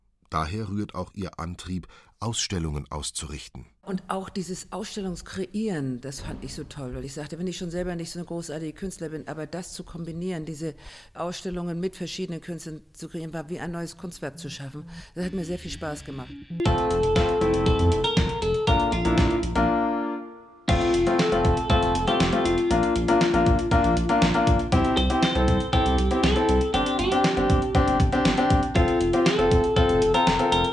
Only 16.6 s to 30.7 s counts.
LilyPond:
<<
  \new Staff \with { instrumentName = "Clean electric guitar" } { \time 4/4 \key f \major \tempo 4 = 119 a'4 a'4 a'8. bes'8. a'8 | bes'8 f'4 r2 r8 | f'4 a'4 a'8. g'8. f'8~ | f'2.~ f'8 r8 |
r8 c''8 c''4 g'4 a'4 | g'8 g'2. r8 | f'4 a'4 a'8. bes'8. bes'8 | }
  \new Staff \with { instrumentName = "Grand piano" } { \time 4/4 \key f \major <a c' f'>8 r8 <a c' f'>16 r16 <a c' e'>4 r4. | <bes d' f'>8 r16 <bes d' e'>8 r8 <bes d' f'>4 r4 r16 | <a c' f'>8 r16 <a c' f'>16 r16 <a c' f'>8 r16 <a c' f'>8 r16 <a c' f'>16 r16 <a c' f'>8 r16 | <bes d' f'>8 r16 <bes d' f'>16 r16 <bes d' f'>8 r16 <bes d' f'>8 r16 <bes d' f'>16 r16 <bes d' f'>8 r16 |
<c' e' g'>8 r16 <c' e' g'>16 r16 <c' e' a'>8 r16 <c' e' a'>8 r16 <c' e' g'>16 r16 <c' e' a'>8 r16 | <c' d' g'>8 r16 <c' d' g'>16 r16 <c' d' g'>8 r16 <c' d' g'>8 r16 <c' d' g'>16 r16 <c' d' g'>8 r16 | <c' f' a'>8 r16 <c' f' g'>16 r16 <c' f' a'>8 r16 <c' f' a'>8 r16 <c' f' a'>16 r16 <c' f' a'>8 r16 | }
  \new Staff \with { instrumentName = "Analog synth bass" } { \clef bass \time 4/4 \key f \major f,,16 r16 f,,16 f,,16 f,,16 r16 f,,16 f,,16 f,,16 f,16 f,,16 r16 f,,16 r16 f,,16 r16 | bes,,16 r16 bes,,16 bes,,16 bes,,16 r16 bes,,16 bes,,16 r2 | f,,16 r16 f,,16 r8 f,,16 f,,16 r8 f,,16 f,,16 r16 f,,16 r16 f,,16 r16 | bes,,16 r16 bes,,16 r8 bes,,16 bes,,16 r8 bes,,16 bes,,16 r16 bes,,16 r16 bes,,16 r16 |
c,16 r16 c,16 r8 c,16 c,16 r8 c,16 c,16 r16 c,16 r16 c,16 r16 | g,,16 r16 g,,16 r8 g,,16 g,,16 r8 g,,16 g,,16 r16 g,,16 r16 g,,16 r16 | f,,16 r16 f,,16 r8 f,,16 f,,16 r8 f,,16 f,,16 r16 f,,16 r16 f,,16 r16 | }
  \new DrumStaff \with { instrumentName = "Drums" } \drummode { \time 4/4 <hh bd>16 hh16 hh16 hh16 <hh bd sn>16 hh16 hh16 hh16 <hh bd>16 hh16 hh16 hh16 <hh bd sn>16 hh16 hh16 hh16 | <hh bd>16 hh16 hh16 hh16 <hh bd sn>16 hh16 hh16 hh16 r4 r4 | <cymc hh bd>16 hh16 hh16 hh16 <hh sn>16 hh16 <hh bd>16 hh16 <hh bd>16 hh16 hh16 hh16 <hh sn>16 hh16 hh16 hh16 | hh16 hh16 hh16 hh16 <hh sn>16 hh16 <hh bd>16 hh16 <hh bd>16 hh16 hh16 hh16 <hh sn>16 hh16 <hh bd>16 hh16 |
<hh bd>16 hh16 hh16 hh16 <hh sn>16 hh16 <hh bd>16 hh16 <hh bd>16 hh16 hh16 hh16 <hh sn>16 hh16 hh16 hh16 | hh16 hh16 hh16 hh16 <hh sn>16 hh16 <hh bd>16 hh16 <hh bd>16 hh16 <hh bd>16 hh16 <hh sn>16 hh16 <hh bd>16 hh16 | <hh bd>16 hh16 hh16 hh16 <hh sn>16 hh16 <hh bd>16 hh16 <hh bd>16 hh16 hh16 hh16 <hh sn>16 hh16 hh16 hh16 | }
>>